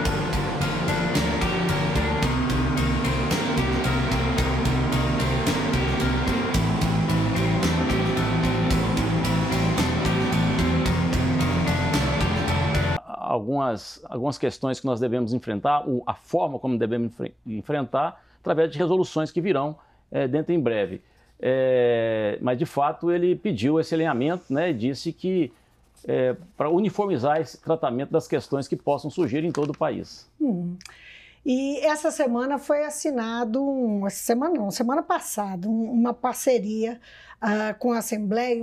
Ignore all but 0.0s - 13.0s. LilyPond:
<<
  \new Staff \with { instrumentName = "Clean electric guitar" } { \time 4/4 \key c \dorian \tempo 4 = 111 <f bes d' g'>4 f8 d'8 bes8 g'8 bes8 d'8 | ees4 ees8 c'8 bes8 g'8 bes8 c'8 | ees4 ees8 c'8 bes8 g'8 bes8 c'8 | e4 e8 c'8 a8 g'8 a8 c'8 |
e4 e8 c'8 a8 g'8 a8 c'8 | ees4 ees8 d'8 a8 g'8 a8 d'8 | }
  \new Staff \with { instrumentName = "Overdriven electric guitar" } { \time 4/4 \key c \dorian <g, bes d' g'>8 d8 f8 bes8 d'8 g'8 d'8 bes8 | c8 ees8 ees8 bes8 c'8 g'8 c'8 bes8 | c8 ees8 ees8 bes8 c'8 g'8 c'8 bes8 | a,8 e8 e8 g8 c'8 g'8 c'8 g8 |
a,8 e8 e8 g8 c'8 g'8 c'8 g8 | f,8 c8 ees8 a8 d'8 f'8 d'8 a8 | }
  \new Staff \with { instrumentName = "Overdriven electric guitar" } { \clef bass \time 4/4 \key c \dorian <g, d f bes>8 d8 bes8 f8 bes8 f8 d8 bes8 | c8 c8 bes8 g8 bes8 g8 c8 bes8 | c8 c8 bes8 g8 bes8 g8 c8 bes8 | a,8 e8 c'8 g8 c'8 g8 e8 c'8 |
a,8 e8 c'8 g8 c'8 g8 e8 c'8 | f,8 ees8 d'8 a8 d'8 a8 ees8 d'8 | }
  \new Staff \with { instrumentName = "Picked electric bass" } { \clef bass \time 4/4 \key c \dorian g,,8 g,,8 g,,8 g,,8 d,8 g,,8 g,,8 d,8 | c,8 c,8 c,8 c,8 g,8 c,8 c,8 c,8 | c,8 c,8 c,8 c,8 g,,8 c,8 c,8 g,8 | a,,8 a,,8 a,,8 a,,8 e,8 a,,8 a,,8 a,,8 |
a,,8 a,,8 a,,8 a,,8 e,,8 a,,8 a,,8 e,8 | f,,8 f,,8 f,,8 f,,8 c,8 f,,8 f,,8 f,,8 | }
  \new DrumStaff \with { instrumentName = "Drums" } \drummode { \time 4/4 <bd cymr>8 <bd cymr>8 cymr8 cymr8 <cymr sn>8 <bd cymr>8 cymr8 <bd cymr>8 | <bd cymr>8 <bd cymr>8 cymr8 cymr8 <cymr sn>8 <bd cymr>16 sn16 cymr8 <bd cymr>8 | <bd cymr>8 <bd cymr>8 cymr8 cymr8 <cymr sn>8 <bd cymr>16 sn16 cymr8 <bd cymr>8 | <bd cymr>8 <bd cymr>8 cymr8 cymr8 <cymr sn>8 <bd cymr>16 sn16 cymr8 <bd cymr>8 |
<bd cymr>8 <bd cymr>8 cymr8 cymr8 <cymr sn>8 <bd cymr>16 sn16 cymr8 <bd cymr>8 | <bd cymr>8 <bd cymr>8 cymr8 cymr8 <cymr sn>8 <bd cymr>16 sn16 cymr8 <bd cymr>8 | }
>>